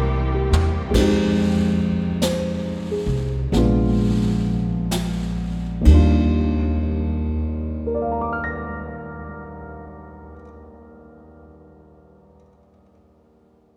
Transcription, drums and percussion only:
0.53 mid tom medium
0.94 brush sweep soft
0.94 kick medium
0.94 snare soft
0.94 ride medium
2.22 brush sweep soft
2.22 snare soft
2.22 hi-hat pedal soft
3.53 brush sweep soft
3.53 snare soft
4.91 brush sweep soft
4.91 snare soft
4.91 hi-hat pedal soft
5.85 kick soft
5.85 ride soft

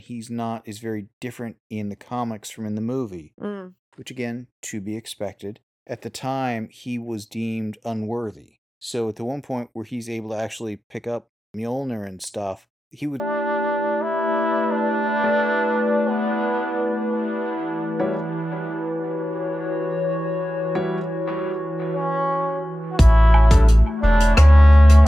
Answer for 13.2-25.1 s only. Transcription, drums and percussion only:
22.99 kick loud
22.99 closed hi-hat medium
23.34 low woodblock medium
23.51 kick loud
23.51 closed hi-hat medium
23.68 closed hi-hat medium
24.20 closed hi-hat medium
24.37 cross-stick loud
24.37 closed hi-hat medium
24.89 closed hi-hat medium

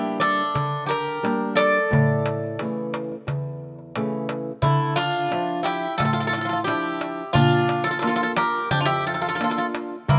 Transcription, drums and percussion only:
0.21 darbuka tek medium
0.38 darbuka tek soft
0.55 darbuka tek medium
0.55 darbuka dum medium
0.91 darbuka tek medium
1.08 darbuka tek soft
1.25 darbuka tek medium
1.59 darbuka tek medium
1.93 darbuka dum medium
2.09 darbuka tek soft
2.26 darbuka tek medium
2.42 darbuka tek soft
2.59 darbuka tek medium
2.77 darbuka tek soft
2.94 darbuka tek medium
3.12 darbuka tek soft
3.28 darbuka tek medium
3.28 darbuka dum medium
3.79 darbuka tek soft
3.95 darbuka tek medium
4.13 darbuka tek soft
4.29 darbuka tek medium
4.63 darbuka dum medium
4.97 darbuka tek medium
5.32 darbuka tek medium
5.66 darbuka tek medium
6.00 darbuka tek medium
6.00 darbuka dum medium
6.16 darbuka tek soft
6.33 darbuka tek medium
6.51 darbuka tek soft
6.68 darbuka tek medium
6.85 darbuka tek soft
7.01 darbuka tek medium
7.35 darbuka dum medium
7.69 darbuka tek medium
8.03 darbuka tek medium
8.36 darbuka tek medium
8.71 darbuka tek medium
8.71 darbuka dum medium
8.89 darbuka tek soft
9.23 darbuka tek soft
9.41 darbuka tek medium
9.58 darbuka tek soft
9.74 darbuka tek medium
10.09 darbuka dum loud

